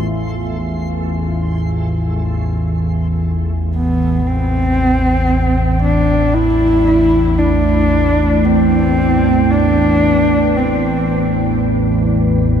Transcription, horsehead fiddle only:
3.75 B3
4.27 C4
5.83 D4
6.34 E4
7.39 D4
8.45 C4
9.51 D4
10.57 C4

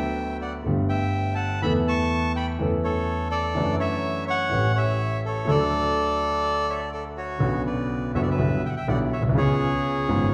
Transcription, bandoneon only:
Already playing: E5 G5
0.41 D5 F#5
0.89 E5 G5
1.35 F#5 A5
1.62 E5 B5
1.88 A5 C#6
2.36 G5 B5
2.84 A4 C#5
3.30 A4 D5
3.79 C#5 E5
4.27 C#5 F#5
4.76 C#5 E5
5.25 A4 C#5
5.48 A4 D5
6.70 C#5 E5
6.93 A4 D5
7.17 F#4 C#5
7.66 B4 D5
8.15 C#5 E5
8.23 D5
8.31 B4 E5
8.65 E5 F#5 G5
8.77 E5 G5
8.88 D5 F#5
9.12 C#5 E5
9.37 G#4 C#5

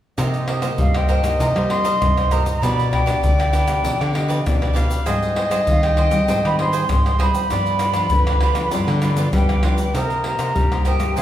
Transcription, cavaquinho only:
0.18 D#4 A#4 C5 D#5
0.48 D#4 A#4 C5 D#5
0.62 D#4 A#4 C5 D#5
0.94 A#4 C5 D#5
1.08 D#4 A#4 C5 D#5
1.40 D#4 A#4 C5 D#5
1.56 A#4 C5 D#5
1.70 D#4 A#4 C5 D#5
1.85 D#4 A#4 C5 D#5
2.17 A#4 C5 D#5
2.31 D#4 A#4 C5 D#5
2.47 A#4 C5 D#5
2.62 D4 G4 B4 D5
2.91 D4 G4 B4 D5
3.06 D4 G4 B4 D5
3.39 G4 B4 D5
3.53 D4 G4 B4 D5
3.84 D4 G4 B4 D5
4.00 G4 B4 D5
4.13 D4 G4 B4 D5
4.28 D4 G4 B4 D5
4.61 G4 B4 D5
4.73 D4 G4 B4 D5
4.88 G4 B4 D5
5.06 G#4 C5 D#5 G5
5.35 G#4 C5 D#5 G5
5.51 G#4 C5 D#5 G5
5.84 C5 D#5 G5
5.97 G#4 C5 D#5 G5
6.28 G#4 C5 D#5 G5
6.44 C5 D#5 G5
6.59 G#4 C5 D#5 G5
6.73 G#4 C5 D#5 G5
7.05 C5 D#5 G5
7.19 G#4 C5 D#5 G5
7.34 C5 D#5 G5
7.51 F4 G4 B4 D5
7.81 F4 G4 B4 D5
7.96 F4 G4 B4 D5
8.28 G4 B4 D5
8.42 F4 G4 B4 D5
8.73 F4 G4 B4 D5
8.89 G4 B4 D5
9.03 F4 G4 B4 D5
9.18 F4 G4 B4 D5
9.50 G4 B4 D5
9.63 F4 G4 B4 D5
9.79 G4 B4 D5
9.94 D#4 A#4 C5 D#5
10.25 D#4 A#4 C5 D#5
10.39 D#4 A#4 C5 D#5
10.72 A#4 C5 D#5
10.85 D#4 A#4 C5 D#5
11.16 G4 C5 D#5 G#5

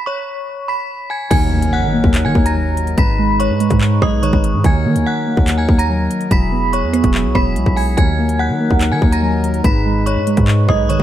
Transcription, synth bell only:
0.06 C#5 C#6
0.68 B5 B6
1.10 G#5 G#6
1.31 G#5 G#6
1.73 F#5 F#6
2.25 G#5 G#6
2.46 A#5 A#6
2.98 B5 B6
3.40 C#5 C#6
4.02 D#5 D#6
4.23 C#5 C#6
4.65 G#5 G#6
5.06 F#5 F#6
5.58 G#5 G#6
5.79 A#5 A#6
6.31 B5 B6
6.73 C#5 C#6
7.35 B5 B6
7.77 G#5 G#6
7.97 G#5 G#6
8.39 F#5 F#6
8.92 G#5 G#6
9.12 A#5 A#6
9.64 B5 B6
10.06 C#5 C#6
10.69 D#5 D#6
10.89 C#5 C#6

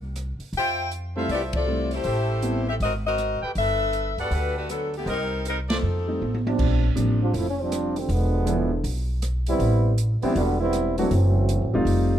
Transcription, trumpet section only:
1.15 F4 A4 C5 E5
2.04 G4 A4 C5 E5
3.42 G4 A4 B4 G5
4.19 G4 A4 B4 F#5
5.06 G4 A#4 C5 D#5
5.68 F4 A4 C5 D5

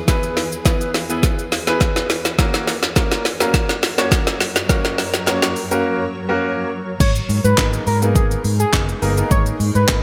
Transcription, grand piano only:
0.08 B3 E4 G#4 B4
0.65 B3 E4 G#4 B4
1.10 B3 E4 G#4 B4
1.67 B3 E4 G#4 B4
2.39 A#3 C#4 F#4 A#4
2.96 A#3 C#4 F#4 A#4
3.40 A#3 C#4 F#4 A#4
3.98 A#3 C#4 F#4 C#5
4.69 A#3 C#4 F#4 A#4
5.27 A#3 C#4 F#4 C#5
5.71 A#3 C#4 F#4 A#4
6.29 A#3 C#4 F#4 A#4
7.58 A#3 B3 D#4 G#4 A#4
8.02 A#3 B3 D#4 G#4 A#4
8.73 A#3 B3 D#4 G#4 A#4
9.02 A#3 B3 D#4 G#4 A#4
9.17 A#3 B3 D#4 G#4 A#4
9.89 A#3 B3 D#4 G#4 A#4

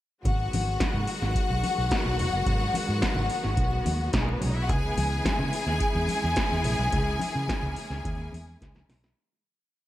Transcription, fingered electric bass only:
0.25 G#1
0.53 G#1
0.81 muted fingered electric bass stroke
0.94 G#2
1.22 G#1
1.50 B1
1.78 B1
2.06 B1
2.20 E1
2.33 F#1
2.46 G#1
2.89 G#2
3.17 G#1
3.45 G#1
3.57 B1
3.86 D#2
4.13 B1
4.41 B1
4.69 C#2
4.97 C#2
5.25 muted fingered electric bass stroke
5.39 C#3
5.67 D#2
5.95 E2
6.24 E2
6.52 E2
6.65 A#1
6.79 B1
6.93 C#2
7.35 C#3
7.63 C#2
7.90 C#2
8.05 D#2
8.33 E2
8.61 C#2
8.89 B1

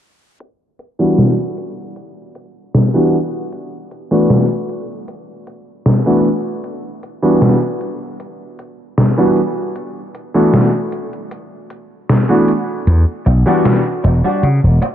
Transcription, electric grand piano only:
0.99 E3 G3 B3 D4 F#4
2.94 E3 G3 B3 D4 F#4
4.11 E3 A3 B3 D4 F#4
6.06 E3 A3 B3 D4 F#4
7.22 E3 G3 B3 D4 F#4
9.17 E3 G3 B3 D4 F#4
10.34 E3 A3 B3 D4 F#4
12.29 E3 A3 B3 D4 F#4
13.46 E3 G3 B3 D4 F#4

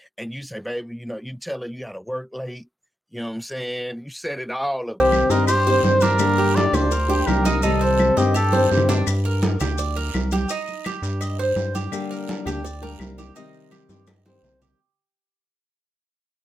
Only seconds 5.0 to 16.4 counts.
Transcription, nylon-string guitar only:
Already playing: C3 D#3 G3 C4 G4
5.30 D#3 G3 C4 G4
5.48 muted nylon-string guitar stroke
5.67 D#3 G3 C4 G4
5.84 D#3 G3 C4 G4
6.18 D3 G3 A#3 D4 G4
6.73 G3 A#3 D4 G4
6.91 muted nylon-string guitar stroke
7.08 G3 A#3 D4 G4
7.27 G3 A#3 D4 G4
7.64 C3 D#3 G3 C4 G4
8.16 D#3 G3 C4 G4
8.35 muted nylon-string guitar stroke
8.53 D#3 G3 C4 G4
8.70 D#3 G3 C4 G4
11.91 D3 G3 A#3 D4 G4
12.45 G3 A#3 D4 G4
12.64 muted nylon-string guitar stroke
12.82 G3 A#3 D4 G4
13.00 G3 A#3 D4 G4
13.36 C3 D#3 G3 C4 G4
13.89 D#3 G3 C4 G4
14.08 muted nylon-string guitar stroke
14.26 D#3 G3 C4 G4
14.43 D#3 G3 C4 G4

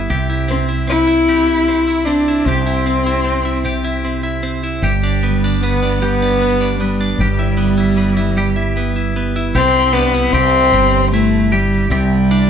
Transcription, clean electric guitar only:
Already playing: G3 B3 E4
0.10 C3 G4
0.30 E4
0.48 C4
0.69 E4
0.88 C4
1.07 E4
1.28 C3 G4
1.48 E4
1.68 C4
1.88 E4
2.07 C4
2.28 E4
2.47 C3 G4
2.66 E4
2.86 C4
3.06 E4
3.24 C4
3.45 E4
3.65 C3 G4
3.84 E4
4.04 C4
4.23 E4
4.43 C4
4.63 E4
4.83 G3 G4
5.03 D4
5.23 B3
5.44 D4
5.63 B3
5.82 D4
6.02 G3 G4
6.22 D4
6.42 B3
6.61 D4
6.81 B3
7.01 D4
7.20 G3 G4
7.39 E4
7.57 B3
7.78 E4
7.97 B3
8.17 E4
8.37 G3 G4
8.56 E4
8.77 B3
8.96 E4
9.16 B3
9.36 E4
9.55 C3 G4
9.95 D4
10.14 E4
10.34 G4
10.73 G3
11.14 E4
11.52 G4
11.91 C3 G4
12.31 D4

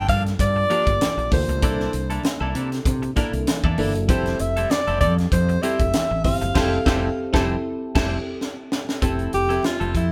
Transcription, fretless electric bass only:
0.09 G2
0.39 G2
0.87 G1
1.17 A#1
1.32 D2
1.48 C#2
1.63 C2
1.94 C2
2.41 C2
2.55 C3
2.86 C3
3.33 C2
3.64 E2
3.78 G1
3.95 F#1
4.09 F1
4.40 F1
4.87 F1
5.01 F2
5.32 F2
5.80 F1
6.11 A1
6.25 G1
6.42 F#1
6.55 F1
6.86 F1
7.34 F1
7.95 F1
9.02 F1
9.34 F1
9.81 F1
9.95 F2

